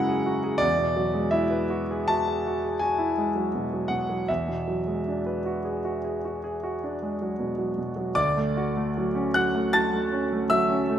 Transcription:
0.00 0.58 F#2 medium
0.00 0.65 C#3 soft
0.00 0.65 F#3 soft
0.00 0.65 G#3 soft
0.00 0.20 E4 soft
0.00 0.62 F#5 medium
0.00 0.65 A#5 loud
0.09 0.38 G#4 soft
0.26 0.55 F#4 soft
0.44 0.62 G#4 soft
0.58 4.23 E2 medium
0.58 1.31 D5 loud
0.78 1.07 B2 soft
0.96 1.25 F#3 soft
1.14 1.43 G#3 soft
1.31 1.63 E4 soft
1.31 2.09 E5 medium
1.51 1.83 B4 soft
1.70 2.02 F#4 soft
1.91 2.21 G#4 soft
2.08 2.39 F#4 soft
2.08 2.80 A5 medium
2.28 2.56 G#4 soft
2.47 2.75 F#4 soft
2.63 2.91 G#4 soft
2.79 3.10 F#4 soft
2.79 3.90 G#5 medium
2.98 3.27 E4 soft
3.18 3.46 G#3 soft
3.35 3.65 F#3 soft
3.55 3.84 B2 soft
3.73 4.03 F#3 soft
3.88 4.21 B2 soft
3.88 4.27 F#5 medium
4.10 4.29 F#3 soft
4.28 8.14 E2 medium
4.28 7.78 E5 medium
4.48 4.79 B2 soft
4.67 4.98 F#3 soft
4.87 5.18 G#3 soft
5.08 5.39 D4 soft
5.26 5.58 B4 soft
5.46 5.78 F#4 soft
5.65 5.97 G#4 soft
5.85 6.17 F#4 soft
6.04 6.36 G#4 soft
6.25 6.56 F#4 soft
6.44 6.75 G#4 soft
6.63 6.94 F#4 soft
6.84 7.14 D4 soft
7.02 7.33 G#3 soft
7.22 7.52 F#3 soft
7.40 7.70 B2 soft
7.58 7.89 F#3 soft
7.78 8.10 B2 soft
7.96 8.17 F#3 soft
8.15 10.99 D2 medium
8.15 9.30 D5 medium
8.15 9.34 D6 medium
8.37 8.69 A3 soft
8.57 8.89 F#4 soft
8.77 9.08 A3 soft
8.97 9.28 F#3 soft
9.15 9.46 C#4 soft
9.34 9.66 F#3 soft
9.34 9.71 F#5 medium
9.34 9.73 F#6 medium
9.55 9.85 A3 soft
9.73 10.04 F#3 soft
9.73 10.46 A5 medium
9.73 10.50 A6 loud
9.94 10.24 A3 soft
10.12 10.43 C#4 soft
10.33 10.62 A3 soft
10.50 10.81 F#3 soft
10.50 10.99 E5 medium
10.50 10.99 E6 loud
10.69 10.99 C#4 soft
10.90 10.99 A3 soft

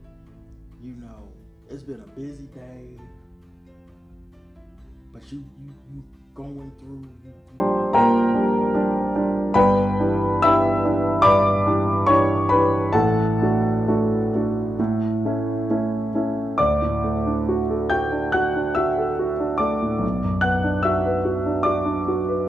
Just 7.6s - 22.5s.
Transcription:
7.60 9.58 A#1 medium
7.60 7.95 A#2 medium
7.60 8.34 G3 medium
7.60 8.35 D4 medium
7.60 8.35 G4 medium
7.60 7.91 C5 medium
7.60 9.59 D5 medium
7.60 7.93 A#5 medium
7.60 7.95 C6 medium
7.60 9.59 D6 loud
7.93 8.34 A#2 medium
7.93 9.52 A#4 medium
7.93 9.52 G5 medium
7.93 9.55 A#5 loud
8.34 8.71 G3 soft
8.34 8.71 D4 medium
8.34 8.71 G4 medium
8.75 9.11 G3 medium
8.75 9.11 D4 medium
8.75 9.11 G4 medium
9.15 9.52 G3 medium
9.15 9.52 D4 medium
9.15 9.52 G4 medium
9.54 9.98 G1 medium
9.54 9.98 G2 medium
9.54 10.40 B4 medium
9.54 10.40 G5 medium
9.54 10.41 B5 loud
10.00 10.40 E3 soft
10.00 10.40 D4 soft
10.00 10.40 G4 medium
10.42 10.81 E3 medium
10.42 10.81 D4 medium
10.42 10.81 G4 medium
10.42 11.20 E5 loud
10.42 11.20 B5 medium
10.42 11.23 E6 loud
10.85 11.20 E3 medium
10.85 11.20 D4 medium
10.85 11.21 G4 medium
11.22 11.64 G2 medium
11.22 12.03 D5 medium
11.22 12.02 B5 medium
11.22 12.06 D6 loud
11.66 12.04 E3 soft
11.66 12.04 D4 medium
11.66 12.04 G4 medium
12.07 12.47 E3 medium
12.07 12.47 D4 medium
12.07 12.47 G4 medium
12.07 12.47 C#5 medium
12.07 12.50 C#6 loud
12.49 12.91 E3 medium
12.49 12.92 D4 soft
12.49 12.92 G4 medium
12.49 12.92 B4 medium
12.49 12.94 B5 loud
12.93 13.39 A1 medium
12.93 13.39 A2 medium
12.93 16.09 A4 medium
12.93 16.09 F#5 medium
12.93 16.12 A5 medium
13.42 13.83 A3 soft
13.42 13.83 D4 soft
13.42 13.84 F#4 soft
13.88 14.29 A3 soft
13.88 14.30 D4 soft
13.88 14.30 F#4 medium
14.35 14.75 A3 soft
14.35 14.76 D4 soft
14.35 14.76 F#4 soft
14.80 15.23 A2 medium
15.25 15.65 A3 soft
15.25 15.66 C#4 soft
15.25 15.65 E4 medium
15.70 16.10 A3 soft
15.70 16.11 C#4 soft
15.70 16.11 E4 medium
16.15 16.55 A3 soft
16.15 16.55 C#4 soft
16.15 16.56 E4 medium
16.58 19.99 D2 medium
16.58 17.88 D5 medium
16.58 17.91 D6 loud
16.82 17.17 A2 soft
17.04 17.39 A3 soft
17.27 17.61 D4 soft
17.49 17.83 F#4 soft
17.71 18.05 A4 soft
17.90 18.26 F#4 soft
17.90 18.31 G5 medium
17.90 18.34 G6 medium
18.12 18.47 D4 soft
18.32 18.68 F#4 medium
18.32 18.73 F#5 medium
18.32 18.75 F#6 medium
18.56 18.89 D4 soft
18.75 19.10 F#4 soft
18.75 19.56 E5 medium
18.75 19.60 E6 medium
18.98 19.32 A4 soft
19.19 19.53 F#4 medium
19.40 19.74 D4 soft
19.58 19.94 A3 soft
19.58 20.40 D5 medium
19.58 20.43 D6 medium
19.82 20.03 A2 soft
19.99 22.48 B1 medium
20.24 20.57 F#2 soft
20.41 20.77 B3 soft
20.41 20.81 F#5 medium
20.41 20.84 F#6 medium
20.64 20.97 D4 soft
20.83 21.17 F#4 medium
20.83 21.62 E5 medium
20.83 21.65 E6 medium
21.06 21.38 B4 soft
21.25 21.58 F#4 soft
21.46 21.79 D4 soft
21.63 21.99 F#4 medium
21.63 22.48 D5 medium
21.63 22.48 D6 medium
21.86 22.20 D4 soft
22.08 22.41 F#4 soft
22.29 22.48 B4 soft

